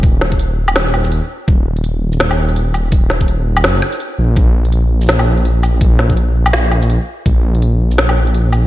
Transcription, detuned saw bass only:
X:1
M:4/4
L:1/16
Q:"Swing 16ths" 1/4=166
K:Ebm
V:1 name="Detuned saw bass" clef=bass
E,,,8- E,,,3 E,,,2 z3 | E,,,16 | E,,,8 G,,,2 z4 B,,,2 | B,,,16 |
B,,,8- B,,,3 B,,,2 z3 | B,,,16 |]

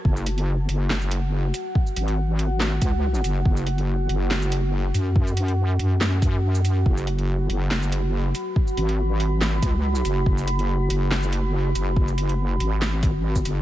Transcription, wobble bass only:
X:1
M:4/4
L:1/8
Q:"Swing 16ths" 1/4=141
K:Bmix
V:1 name="Wobble bass" clef=bass
F,,,3 F,,,4 z | z G,,,4 C,,2 F,,, | F,,,3 F,,,4 F,,- | F,,3 F,,4- F,, |
F,,,3 F,,,4 z | z G,,,4 C,,2 F,,, | F,,,3 F,,,4 F,,,- | F,,,3 G,,,4 F,,, |]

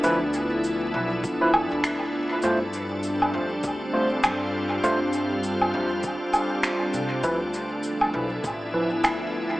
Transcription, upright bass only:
X:1
M:4/4
L:1/16
Q:"Swing 16ths" 1/4=100
K:Ddor
V:1 name="Upright bass" clef=bass
D,,6 B,,,2 z2 F,, D,,4- D,, | G,,6 F,,2 D,,4 G,,4 | G,,6 F,,2 z6 C,2 | D,,6 B,,,2 A,,,4 D,,4 |]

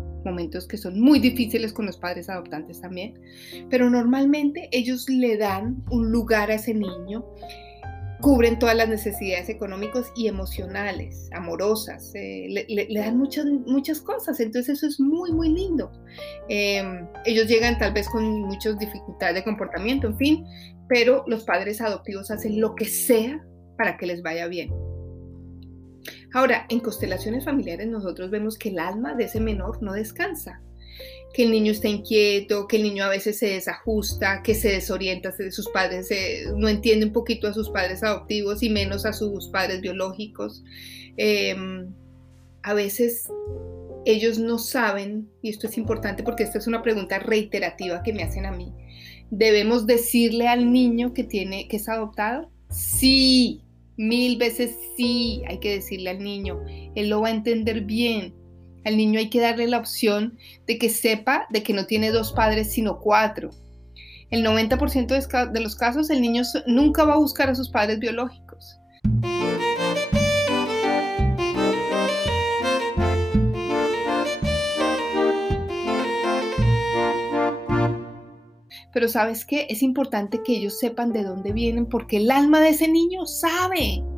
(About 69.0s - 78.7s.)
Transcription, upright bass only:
X:1
M:3/4
L:1/8
Q:1/4=167
K:Bb
V:1 name="Upright bass" clef=bass
B,,, z4 z | G,,, z4 z | C,, z4 z | F,, z3 F,,2 |
B,,, z4 z | E,, z4 z | F,, z4 z | B,,, z4 z |
B,,, z4 z |]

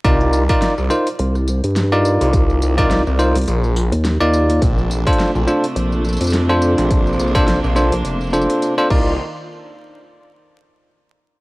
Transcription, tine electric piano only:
X:1
M:4/4
L:1/16
Q:"Swing 16ths" 1/4=105
K:Cdor
V:1 name="Tine electric piano"
[EFBd]3 [EFBd]2 z [EFBc] z6 [EFBd]3- | [EFBd]3 [EFBd]2 z [EFBc] z6 [EFBd]3 | z3 [DFAc]2 z [DFAc] z6 [DFAc]3- | [DFAc]3 [DFAc]2 z [DFAc] z3 [DFAc]3 [DFAc] [EFBd]2 |
z16 |]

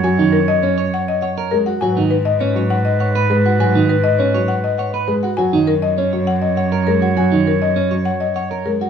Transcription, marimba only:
X:1
M:3/4
L:1/16
Q:1/4=101
K:G#m
V:1 name="Marimba"
g z A d c z f d f z A f | g z B d c z f d f z B f | g z B d c z f d f z B f | g z A d c z f d f z A f |
g z A d c z f d f z A f |]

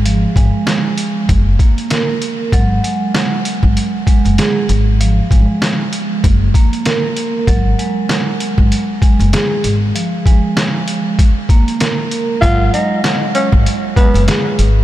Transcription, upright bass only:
X:1
M:4/4
L:1/16
Q:"Swing 16ths" 1/4=97
K:F#
V:1 name="Upright bass" clef=bass
_A,,,2 A,,, z4 z F,,,2 z6 | G,,,2 z4 z G,,, z3 F,,, z2 _A,,,2- | _A,,,2 A,,, z4 z F,,,2 z6 | G,,,2 z4 z G,,, z3 F,,, z2 _A,,,2 |
z16 | G,,,2 z4 z G,,, z3 F,,, z2 G,,,2 |]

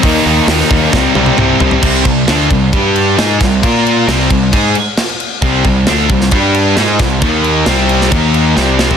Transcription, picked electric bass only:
X:1
M:4/4
L:1/8
Q:1/4=134
K:Cm
V:1 name="Picked electric bass" clef=bass
E,, E,, E,, E,, C,, C,, C,, C,, | C,, C,, D,, C,, G,,2 A,, C,, | B,,2 C,, C,, A,, z3 | C,, C,, D,, C,, G,,2 A,, C,, |
E,,2 C,,2 E,,2 C,,2 |]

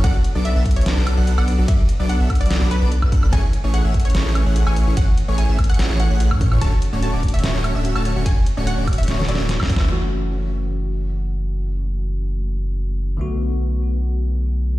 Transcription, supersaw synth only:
X:1
M:4/4
L:1/16
Q:1/4=146
K:F#m
V:1 name="Supersaw synth"
[F,B,DAd] z2 [F,B,DAd]2 [F,B,DAe]2 [F,B,DAd] [F,B,DAd] [F,B,DAd]2 [F,B,DAf]2 [F,B,DAd]2 [F,B,DAd] | [F,B,DAd] z2 [F,B,DAd]2 [F,B,DAe]2 [F,B,DAd] [F,B,DAd] [F,B,DAd] [F,B,DAf] [F,B,DAd] z [F,B,DAe] [F,B,DAf]2 | [E,A,CGc] z2 [E,A,CGc]2 [E,A,CGe]2 [E,A,CGc] [E,A,CGc] [E,A,CGc]2 [E,A,CGf]2 [E,A,CGc]2 [E,A,CGc] | [E,A,CGc] z2 [E,A,CGc]2 [E,A,CGe]2 [E,A,CGc] [E,A,CGc] [E,A,CGc]2 [E,A,CGf]2 [E,A,CGc]2 [E,A,CGc] |
[D,A,CFc] z2 [D,A,CFc]2 [D,A,CFd]2 [D,A,CFc] [D,A,CFc] [D,A,CFc]2 [D,A,CFe]2 [D,A,CFc]2 [D,A,CFc] | [D,A,CFc] z2 [D,A,CFc]2 [D,A,CFd]2 [D,A,CFc] [D,A,CFc] [D,A,CFc] [D,A,CFe] [D,A,CFc] z [D,A,CFd] [D,A,CFe]2 | z16 | z16 |
z16 |]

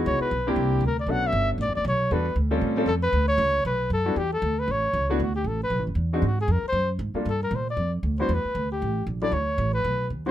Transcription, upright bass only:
X:1
M:4/4
L:1/8
Q:"Swing" 1/4=232
K:D
V:1 name="Upright bass" clef=bass
C,, z B,,,2 =C,,2 D,,2 | B,,,2 G,,,2 (3A,,, F,,, D,,, B,,,2 | E,,2 D,,2 A,,2 ^E,,2 | D,,2 C,,2 B,,,2 F,,2 |
E,,2 D,,2 A,,,2 C,,2 | D,,2 A,,,2 (3B,,, A,,, F,,, E,,2 | ^G,,2 =F,, z ^F,,2 G,, z | G,,2 _B,,2 =F,,2 D,,2 |
E,, z D,,2 A,,,2 _B,,,2 | D,,2 A,,,2 B,,,2 ^D,,2 |]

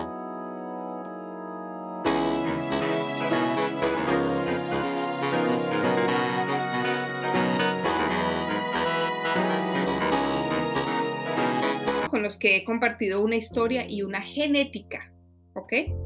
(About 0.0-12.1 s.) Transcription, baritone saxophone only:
X:1
M:4/4
L:1/16
Q:"Swing 16ths" 1/4=119
K:C#dor
V:1 name="Baritone saxophone" clef=bass
z16 | C,,3 D,, z C,, C,2 z2 B,,2 C, z C,, D,, | C,,3 ^E,, z C,, C,2 C, C, z B,, z G,, B,, A,, | B,,3 C, z B,, B,2 z2 B,,2 B, z E,, D,, |
E,,3 G,, z E,, E,2 E, E, z D, z C, C,, D,, | C,,3 D,, z C,, C,2 z2 B,,2 C, z C,, D,, |]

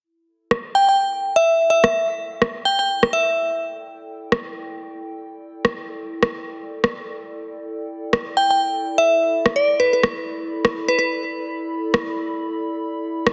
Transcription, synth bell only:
X:1
M:4/4
L:1/16
Q:"Swing 16ths" 1/4=126
K:Em
V:1 name="Synth bell"
z6 g g z3 e3 e e | z6 g g z2 e4 z2 | z16 | z16 |
z6 g g z3 e3 z2 | d2 B B z6 z B B z3 | z16 |]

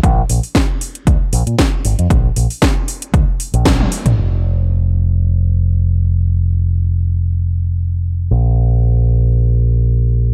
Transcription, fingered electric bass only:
X:1
M:4/4
L:1/16
Q:"Swing 16ths" 1/4=116
K:Bbmix
V:1 name="Fingered electric bass" clef=bass
B,,, z B,,, z4 z D,, z B,,, B,, z2 A,,, F,, | B,,, z B,,, z4 z D,, z2 B,,,2 z2 B,,, | F,,,16- | F,,,16 |
B,,,16 |]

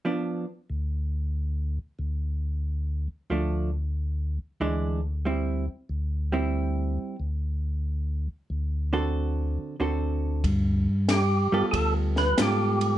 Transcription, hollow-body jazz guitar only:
X:1
M:4/4
L:1/8
Q:"Swing" 1/4=92
K:Ddor
V:1 name="Hollow-body jazz guitar"
[F,B,D] z6 z | z2 [F,A,D] z3 [E,^G,D] z | [G,CE] z2 [G,CE]3 z2 | z3 [D,C^FA]3 [D,CFA]2 |
z3 [G,B,FA]3 [G,B,FA]2 |]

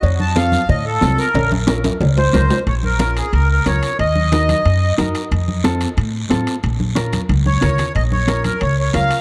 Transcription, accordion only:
X:1
M:4/4
L:1/8
Q:1/4=182
K:Bbm
V:1 name="Accordion"
z =a f2 e =A2 B- | B z4 c3 | d B2 A B B d2 | e6 z2 |
z8 | z4 z d3 | e d2 B d d f2 |]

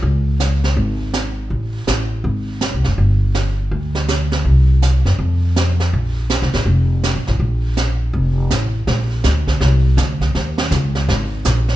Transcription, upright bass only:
X:1
M:4/4
L:1/8
Q:"Swing" 1/4=163
K:Bb
V:1 name="Upright bass" clef=bass
_D,,4 _A,,,4 | A,,,2 A,,,2 _A,,,2- (3A,,, C,, _G,,, | G,,,4 D,,4 | C,,3 _G,, F,,4 |
B,,,2- (3B,,, C,, A,,, F,,,2- (3F,,, B,,, A,,, | B,,,4 F,,,2 A,,,2 | B,,,2 D,,2 C,,2 D,,2 | E,,2 _D,,2 _A,,,2 B,,,2 |]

